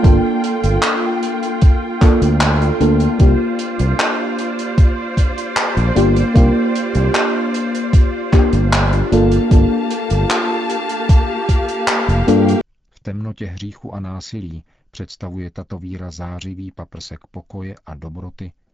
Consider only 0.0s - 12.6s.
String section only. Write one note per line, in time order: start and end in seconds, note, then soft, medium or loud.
0.00 3.16 A#3 medium
0.00 9.08 F4 medium
0.00 3.16 G5 medium
3.20 9.08 C5 medium
3.20 9.08 D5 medium
9.12 12.61 A#3 medium
9.12 12.61 G4 medium
9.12 12.61 F5 medium
9.12 12.25 A5 medium
12.28 12.61 G5 medium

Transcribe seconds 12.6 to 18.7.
V temnotě hříchu a násilí představuje tato víra zářivý paprsek pokoje a dobroty,